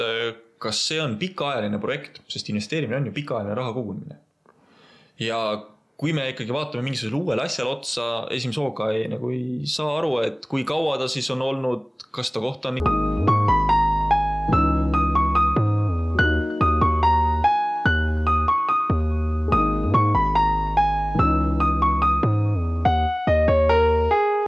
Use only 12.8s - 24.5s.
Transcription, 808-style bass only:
X:1
M:4/4
L:1/16
Q:1/4=144
K:Ebphr
V:1 name="808-style bass" clef=bass
A,,,3 A,, A,,2 A,,,8- A,,,2 | D,,8- D,,2 A,,3 F,,3 | E,,2 z2 E,,2 E,,6 z4 | E,,6 z4 E,,6 |
A,,,3 A,, A,,2 A,,,8- A,,,2 | D,,8- D,,2 A,,3 F,,3 | E,,2 z2 E,,2 E,,6 z4 |]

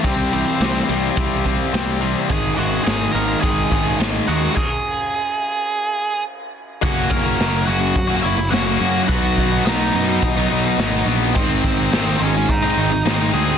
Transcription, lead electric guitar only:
X:1
M:4/4
L:1/8
Q:1/4=106
K:F#mix
V:1 name="Lead electric guitar"
[=C=c]3 z4 z | [Gg] [Ff] [Gg] [Aa] [Gg]2 z [Ff] | [Gg]6 z2 | [Ff] [Aa]2 [Ff]2 [Ee] [Ff]2 |
[Ff]2 [Dd]4- [Dd] z | [^B,^B]3 [Cc] [Dd]3 [Gg] |]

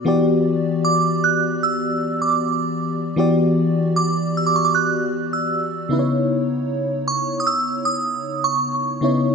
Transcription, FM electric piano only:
X:1
M:4/4
L:1/8
Q:1/4=77
K:Edor
V:1 name="FM electric piano"
[E,B,FGd]8 | [E,B,FGd]6- [E,B,FGd] [C,B,^DEBc]- | [C,B,^DEBc]6- [C,B,DEBc] [C,B,DEc] |]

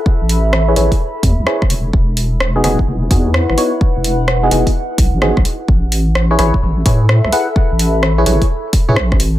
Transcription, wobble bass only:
X:1
M:4/4
L:1/16
Q:"Swing 16ths" 1/4=128
K:Alyd
V:1 name="Wobble bass" clef=bass
z A,,,4- A,,, A,,, z3 E,, C,, z2 E,,,2 | E,,,6 E,,, z E,,,2 E,,3 G,,, z2 | z E,,,4- E,,, E,,, z3 B,,, G,,,2 B,,, z2 | A,,,6 A,,, z A,,,2 A,,3 C,, z2 |
z A,,,4- A,,, A,,, z4 A,, A,,,4 |]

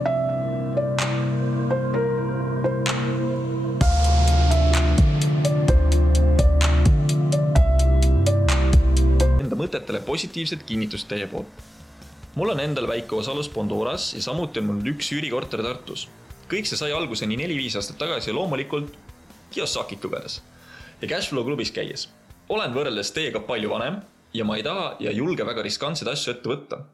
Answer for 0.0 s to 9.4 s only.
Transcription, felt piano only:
X:1
M:4/4
L:1/8
Q:1/4=128
K:Dm
V:1 name="Felt piano"
e3 d4 c | B3 c3 z2 | f3 e4 d | c3 d4 d |
e3 d4 c |]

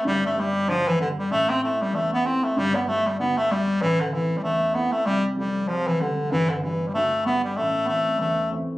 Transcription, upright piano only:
X:1
M:4/4
L:1/8
Q:"Swing" 1/4=192
K:Am
V:1 name="Upright piano" clef=bass
[G,,,G,,]2 [G,B,D]2 D,,2 [G,B,D]2 | [A,,,A,,]2 [A,CE]2 E,,2 [A,CE]2 | [G,,,G,,]2 [G,B,D]2 D,,2 [G,B,D]2 | [A,,,A,,]2 [A,CE]2 E,,2 [A,CE]2 |
[F,,,F,,]2 [F,G,A,]2 C,,2 [F,G,A,]2 | [G,,,G,,]2 [D,G,B,]2 D,,2 [D,G,B,]2 | [A,,,A,,]2 [E,A,C]2 E,,2 [E,A,C]2 |]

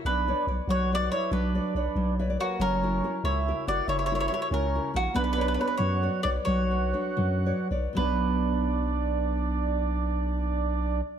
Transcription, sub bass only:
X:1
M:6/8
L:1/8
Q:3/8=93
K:Bm
V:1 name="Sub bass" clef=bass
B,,,2 B,,, B,,,3 | B,,,2 B,,, B,,,3 | F,,,3 C,,2 F,,, | F,,,3 C,,2 ^A,,, |
B,,,3 F,,2 B,,, | B,,,3 F,,2 B,,, | B,,,6- | B,,,6 |]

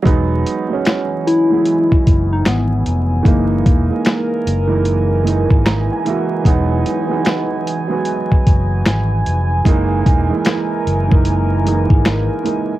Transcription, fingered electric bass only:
X:1
M:4/4
L:1/16
Q:"Swing 16ths" 1/4=75
K:Elyd
V:1 name="Fingered electric bass" clef=bass
E,,,2 z8 F,,,2 G,,,2 =F,,,2 | F,,,2 E,,, z3 F,,,4- F,,, G,,,2 z3 | E,,,2 z8 F,,,2 G,,,2 =F,,,2 | F,,,2 E,,, z3 F,,,4- F,,, G,,,2 z3 |]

